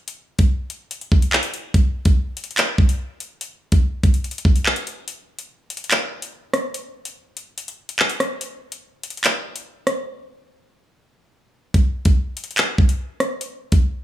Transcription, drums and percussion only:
0.08 closed hi-hat medium
0.39 kick loud
0.39 closed hi-hat medium
0.70 closed hi-hat medium
0.91 closed hi-hat medium
1.01 closed hi-hat medium
1.12 kick loud
1.22 closed hi-hat medium
1.33 clap loud
1.43 closed hi-hat medium
1.54 closed hi-hat medium
1.74 kick loud
1.74 closed hi-hat medium
2.05 kick loud
2.05 closed hi-hat medium
2.37 closed hi-hat medium
2.44 closed hi-hat medium
2.51 closed hi-hat soft
2.58 clap loud
2.58 closed hi-hat loud
2.78 kick loud
2.89 closed hi-hat medium
3.20 closed hi-hat medium
3.41 closed hi-hat medium
3.72 kick loud
3.72 closed hi-hat medium
4.03 kick medium
4.03 closed hi-hat medium
4.14 closed hi-hat medium
4.24 closed hi-hat medium
4.31 closed hi-hat medium
4.38 closed hi-hat medium
4.45 kick loud
4.56 closed hi-hat medium
4.66 clap loud
4.76 closed hi-hat medium
4.87 closed hi-hat medium
5.08 closed hi-hat medium
5.39 closed hi-hat medium
5.70 closed hi-hat medium
5.77 closed hi-hat medium
5.84 closed hi-hat soft
5.91 clap loud
5.91 closed hi-hat medium
6.22 closed hi-hat medium
6.54 cross-stick medium
6.54 closed hi-hat medium
6.74 closed hi-hat medium
7.05 closed hi-hat medium
7.37 closed hi-hat medium
7.58 closed hi-hat medium
7.68 closed hi-hat soft
7.89 closed hi-hat medium
7.99 clap loud
8.10 closed hi-hat medium
8.20 cross-stick medium
8.20 closed hi-hat medium
8.41 closed hi-hat medium
8.72 closed hi-hat medium
9.03 closed hi-hat medium
9.10 closed hi-hat medium
9.17 closed hi-hat soft
9.24 clap loud
9.24 closed hi-hat medium
9.56 closed hi-hat medium
9.87 cross-stick medium
9.87 closed hi-hat medium
11.74 kick loud
11.74 closed hi-hat medium
12.05 kick loud
12.05 closed hi-hat medium
12.37 closed hi-hat medium
12.44 closed hi-hat medium
12.51 closed hi-hat soft
12.58 clap loud
12.58 closed hi-hat medium
12.78 kick loud
12.89 closed hi-hat medium
13.20 cross-stick medium
13.20 closed hi-hat medium
13.41 closed hi-hat medium
13.72 kick loud
13.72 closed hi-hat medium

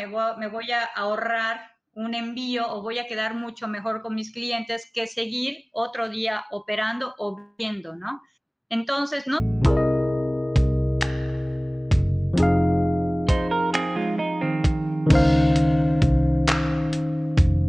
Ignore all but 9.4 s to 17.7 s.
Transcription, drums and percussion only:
9.65 kick loud
9.65 closed hi-hat medium
10.56 kick medium
10.56 closed hi-hat medium
11.01 finger snap loud
11.01 closed hi-hat medium
11.91 kick medium
11.91 closed hi-hat medium
12.38 closed hi-hat medium
13.29 kick medium
13.29 closed hi-hat medium
13.74 finger snap loud
13.74 closed hi-hat medium
14.64 kick medium
14.64 closed hi-hat medium
15.10 kick loud
15.10 closed hi-hat medium
15.10 crash loud
15.56 closed hi-hat medium
16.02 kick medium
16.02 closed hi-hat medium
16.47 clap loud
16.47 closed hi-hat medium
16.93 closed hi-hat medium
17.37 kick medium
17.37 closed hi-hat medium

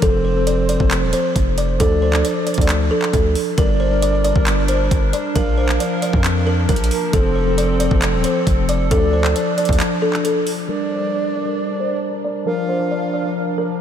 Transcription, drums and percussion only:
0.02 kick loud
0.02 closed hi-hat medium
0.47 closed hi-hat medium
0.69 closed hi-hat medium
0.80 kick loud
0.91 clap loud
0.91 closed hi-hat medium
1.13 closed hi-hat medium
1.36 kick medium
1.36 closed hi-hat medium
1.58 closed hi-hat medium
1.80 kick loud
1.80 closed hi-hat medium
2.13 clap loud
2.25 closed hi-hat medium
2.47 closed hi-hat medium
2.54 kick loud
2.54 closed hi-hat medium
2.61 closed hi-hat medium
2.69 clap loud
2.69 closed hi-hat medium
3.02 clap medium
3.13 kick medium
3.13 closed hi-hat medium
3.35 open hi-hat medium
3.58 kick loud
3.58 closed hi-hat medium
4.02 closed hi-hat medium
4.24 closed hi-hat medium
4.36 kick loud
4.47 clap loud
4.47 closed hi-hat medium
4.68 closed hi-hat medium
4.91 kick loud
4.91 closed hi-hat medium
5.13 closed hi-hat medium
5.36 kick loud
5.36 closed hi-hat medium
5.69 clap loud
5.80 closed hi-hat medium
6.02 closed hi-hat medium
6.13 kick loud
6.24 clap loud
6.24 closed hi-hat medium
6.69 kick loud
6.69 closed hi-hat medium
6.76 closed hi-hat medium
6.84 closed hi-hat medium
6.91 open hi-hat medium
7.13 kick loud
7.13 closed hi-hat medium
7.58 closed hi-hat medium
7.80 closed hi-hat medium
7.91 kick loud
8.02 clap loud
8.02 closed hi-hat medium
8.24 closed hi-hat medium
8.47 kick loud
8.47 closed hi-hat medium
8.69 closed hi-hat medium
8.91 kick loud
8.91 closed hi-hat medium
9.24 clap loud
9.36 closed hi-hat medium
9.58 closed hi-hat medium
9.65 kick loud
9.65 closed hi-hat medium
9.73 closed hi-hat medium
9.80 clap loud
9.80 closed hi-hat medium
10.13 clap medium
10.25 closed hi-hat medium
10.47 open hi-hat medium

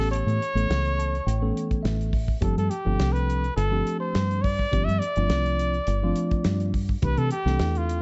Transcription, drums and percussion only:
0.13 closed hi-hat medium
0.28 closed hi-hat soft
0.42 closed hi-hat medium
0.57 closed hi-hat soft
0.71 snare loud
0.71 closed hi-hat medium
0.85 closed hi-hat soft
1.00 closed hi-hat medium
1.15 closed hi-hat soft
1.28 closed hi-hat medium
1.57 closed hi-hat medium
1.71 kick medium
1.71 closed hi-hat soft
1.85 snare medium
1.85 closed hi-hat medium
2.01 closed hi-hat soft
2.13 kick medium
2.13 open hi-hat medium
2.28 kick medium
2.42 kick loud
2.42 closed hi-hat medium
2.58 closed hi-hat soft
2.71 closed hi-hat medium
3.00 snare loud
3.00 closed hi-hat medium
3.16 closed hi-hat soft
3.30 closed hi-hat soft
3.44 closed hi-hat soft
3.58 closed hi-hat medium
3.87 closed hi-hat soft
4.15 snare medium
4.15 closed hi-hat medium
4.31 closed hi-hat soft
4.44 kick medium
4.44 open hi-hat medium
4.59 kick medium
4.73 kick medium
4.73 closed hi-hat medium
4.89 closed hi-hat soft
5.02 closed hi-hat medium
5.16 closed hi-hat soft
5.30 snare loud
5.30 closed hi-hat medium
5.46 closed hi-hat soft
5.59 closed hi-hat medium
5.74 closed hi-hat soft
5.87 closed hi-hat medium
6.16 closed hi-hat medium
6.31 kick medium
6.31 closed hi-hat soft
6.44 snare loud
6.44 closed hi-hat medium
6.60 closed hi-hat soft
6.74 kick medium
6.74 open hi-hat medium
6.89 kick medium
7.02 kick loud
7.02 closed hi-hat medium
7.17 closed hi-hat soft
7.31 closed hi-hat medium
7.47 snare soft
7.59 snare loud
7.59 closed hi-hat medium
7.75 closed hi-hat soft
7.89 closed hi-hat medium

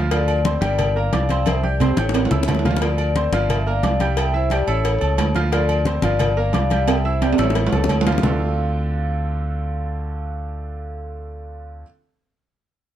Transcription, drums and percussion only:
0.11 cowbell loud
0.11 high conga soft
0.11 low agogo loud
0.28 high conga soft
0.28 low agogo medium
0.45 cowbell medium
0.45 high conga loud
0.45 low timbale medium
0.62 cowbell medium
0.62 high conga loud
0.62 low agogo medium
0.79 cowbell loud
0.79 high conga soft
0.79 low conga medium
0.79 low agogo loud
0.96 high conga soft
1.13 cowbell medium
1.13 high conga medium
1.13 low timbale medium
1.13 low agogo medium
1.29 cowbell medium
1.29 high conga medium
1.29 low agogo medium
1.46 cowbell loud
1.46 high conga loud
1.46 low agogo loud
1.64 high conga medium
1.80 cowbell medium
1.80 low conga medium
1.80 high timbale medium
1.80 low agogo medium
1.97 high bongo medium
1.97 high conga loud
1.97 low agogo medium
2.09 high bongo loud
2.14 cowbell loud
2.14 high timbale loud
2.14 low agogo medium
2.25 low timbale loud
2.31 high bongo medium
2.31 low conga loud
2.31 low agogo medium
2.43 low bongo loud
2.48 cowbell medium
2.48 low conga medium
2.48 low timbale loud
2.48 low agogo loud
2.54 low bongo medium
2.59 low timbale loud
2.65 cowbell medium
2.65 low bongo medium
2.65 low conga medium
2.71 low timbale medium
2.77 low bongo medium
2.82 cowbell loud
2.82 high conga soft
2.82 low agogo loud
2.98 high conga soft
2.98 low agogo loud
3.16 cowbell medium
3.16 high conga medium
3.16 low timbale medium
3.33 cowbell medium
3.33 high conga loud
3.33 low agogo medium
3.49 cowbell loud
3.49 high conga soft
3.49 low conga medium
3.49 low agogo loud
3.66 high conga soft
3.83 cowbell medium
3.83 high conga loud
3.83 low timbale medium
3.83 low agogo medium
4.00 cowbell medium
4.00 high conga medium
4.00 low agogo medium
4.17 cowbell loud
4.17 high conga soft
4.17 low agogo loud
4.34 high conga soft
4.50 cowbell medium
4.50 high conga medium
4.50 low timbale medium
4.50 low agogo medium
4.67 high conga soft
4.67 low agogo medium
4.84 cowbell loud
4.84 high conga soft
4.84 low agogo medium
5.01 high conga soft
5.01 low agogo loud
5.17 cowbell medium
5.17 high conga soft
5.17 low timbale medium
5.17 low agogo loud
5.35 cowbell medium
5.35 high conga medium
5.52 cowbell loud
5.52 high conga soft
5.52 low agogo medium
5.69 high conga soft
5.69 low agogo loud
5.85 cowbell medium
5.85 high conga loud
5.85 low timbale medium
6.02 cowbell medium
6.02 high conga loud
6.02 low agogo medium
6.19 cowbell loud
6.19 high conga soft
6.19 low conga medium
6.19 low agogo loud
6.37 high conga soft
6.53 cowbell medium
6.53 high conga medium
6.53 low timbale medium
6.53 low agogo medium
6.70 cowbell medium
6.70 high conga medium
6.70 low agogo medium
6.88 cowbell loud
6.88 high conga soft
6.88 high timbale loud
6.88 low agogo loud
7.05 high conga soft
7.22 cowbell medium
7.22 high conga medium
7.22 high timbale medium
7.22 low agogo medium
7.33 high timbale loud
7.38 high bongo medium
7.38 high conga soft
7.38 low agogo loud
7.44 low timbale medium
7.50 high bongo medium
7.55 cowbell loud
7.55 high conga soft
7.55 low timbale medium
7.55 low agogo medium
7.67 low timbale loud
7.73 low bongo medium
7.73 high conga soft
7.73 low agogo medium
7.84 low bongo loud
7.89 cowbell medium
7.89 high conga soft
7.89 low timbale medium
7.89 low agogo loud
8.01 low timbale loud
8.07 cowbell medium
8.07 low bongo loud
8.12 low timbale medium
8.18 low bongo medium
8.23 low bongo loud
8.23 low conga loud
8.23 low timbale loud

